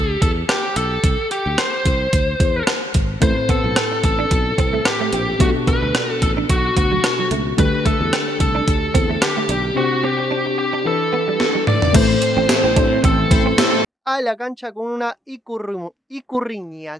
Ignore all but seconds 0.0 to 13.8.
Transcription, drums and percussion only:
0.22 kick medium
0.22 closed hi-hat medium
0.49 cross-stick loud
0.49 closed hi-hat medium
0.76 closed hi-hat medium
1.04 kick loud
1.04 closed hi-hat medium
1.31 closed hi-hat medium
1.58 cross-stick loud
1.58 closed hi-hat medium
1.85 kick medium
1.85 closed hi-hat medium
2.13 kick medium
2.13 closed hi-hat medium
2.40 kick medium
2.40 closed hi-hat medium
2.67 cross-stick loud
2.67 closed hi-hat medium
2.94 kick medium
2.94 closed hi-hat medium
3.22 kick loud
3.22 closed hi-hat medium
3.49 kick medium
3.49 closed hi-hat medium
3.76 cross-stick loud
3.76 closed hi-hat medium
4.04 kick medium
4.04 closed hi-hat medium
4.31 kick medium
4.31 closed hi-hat medium
4.58 kick medium
4.58 closed hi-hat medium
4.85 cross-stick loud
4.85 closed hi-hat medium
5.13 closed hi-hat medium
5.40 kick loud
5.40 closed hi-hat medium
5.67 kick medium
5.67 closed hi-hat medium
5.95 cross-stick loud
5.95 closed hi-hat medium
6.22 kick medium
6.22 closed hi-hat medium
6.49 kick medium
6.49 closed hi-hat medium
6.77 kick medium
6.77 closed hi-hat medium
7.04 cross-stick loud
7.04 closed hi-hat medium
7.31 closed hi-hat medium
7.58 kick loud
7.58 closed hi-hat medium
7.86 kick medium
7.86 closed hi-hat medium
8.13 cross-stick loud
8.13 closed hi-hat medium
8.40 kick medium
8.40 closed hi-hat medium
8.68 kick medium
8.68 closed hi-hat medium
8.95 kick medium
8.95 closed hi-hat medium
9.22 cross-stick loud
9.22 closed hi-hat medium
9.49 closed hi-hat medium
11.40 snare medium
11.67 mid tom medium
11.82 floor tom medium
11.94 kick loud
11.94 closed hi-hat medium
11.94 crash loud
12.22 closed hi-hat medium
12.49 snare loud
12.49 closed hi-hat loud
12.49 tambourine medium
12.76 kick medium
12.76 closed hi-hat medium
13.04 kick medium
13.04 closed hi-hat loud
13.31 kick loud
13.31 closed hi-hat medium
13.58 snare loud
13.58 closed hi-hat loud
13.58 tambourine medium

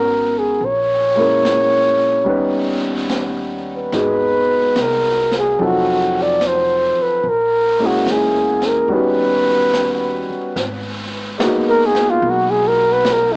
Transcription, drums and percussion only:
0.61 brush sweep soft
1.45 snare soft
1.45 hi-hat pedal soft
2.27 brush sweep soft
3.10 snare soft
3.10 hi-hat pedal soft
3.92 brush sweep soft
3.92 snare soft
4.76 snare soft
4.76 hi-hat pedal soft
5.32 snare soft
5.58 brush sweep soft
6.41 snare soft
6.41 hi-hat pedal soft
7.24 brush sweep soft
8.06 snare soft
8.06 hi-hat pedal soft
8.61 snare soft
8.90 brush sweep soft
9.73 snare soft
9.73 hi-hat pedal soft
10.56 brush sweep soft
10.56 snare soft
11.40 snare soft
11.40 hi-hat pedal soft
11.95 snare soft
12.23 brush sweep soft
13.05 snare soft
13.05 hi-hat pedal soft

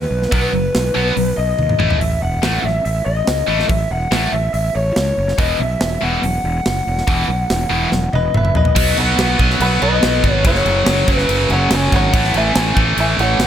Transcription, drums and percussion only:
0.22 snare soft
0.32 kick loud
0.32 open hi-hat medium
0.75 snare loud
0.75 open hi-hat medium
1.17 open hi-hat medium
1.59 high tom medium
1.69 mid tom medium
1.80 mid tom medium
1.90 floor tom loud
2.01 open hi-hat medium
2.43 snare loud
2.43 open hi-hat medium
2.85 open hi-hat medium
3.27 snare loud
3.27 open hi-hat soft
3.60 snare soft
3.69 kick loud
3.69 open hi-hat medium
4.12 snare loud
4.12 open hi-hat medium
4.54 open hi-hat medium
4.96 snare loud
4.96 open hi-hat medium
5.28 snare soft
5.38 kick loud
5.38 open hi-hat medium
5.81 snare loud
5.81 open hi-hat medium
6.23 open hi-hat medium
6.66 snare loud
6.66 open hi-hat medium
6.98 snare soft
7.08 kick loud
7.08 open hi-hat medium
7.50 snare loud
7.50 open hi-hat medium
7.92 snare medium
8.13 high tom medium
8.34 mid tom medium
8.45 mid tom medium
8.55 floor tom loud
8.65 floor tom loud
8.76 kick loud
8.76 crash loud
8.76 crash medium
8.97 crash medium
9.19 snare loud
9.19 crash medium
9.39 kick medium
9.39 crash medium
9.50 snare soft
9.60 crash medium
9.82 crash medium
10.03 snare loud
10.03 crash medium
10.24 kick medium
10.24 crash medium
10.45 kick loud
10.45 crash medium
10.55 snare soft
10.66 crash medium
10.86 snare loud
10.86 crash medium
11.08 kick medium
11.08 crash medium
11.18 snare soft
11.29 crash medium
11.50 crash medium
11.71 snare loud
11.71 crash medium
11.92 kick medium
11.92 crash medium
12.14 kick loud
12.14 crash loud
12.24 snare soft
12.34 crash medium
12.55 snare loud
12.55 crash medium
12.77 kick medium
12.77 crash medium
12.98 crash medium
13.19 crash medium
13.40 snare loud
13.40 crash medium

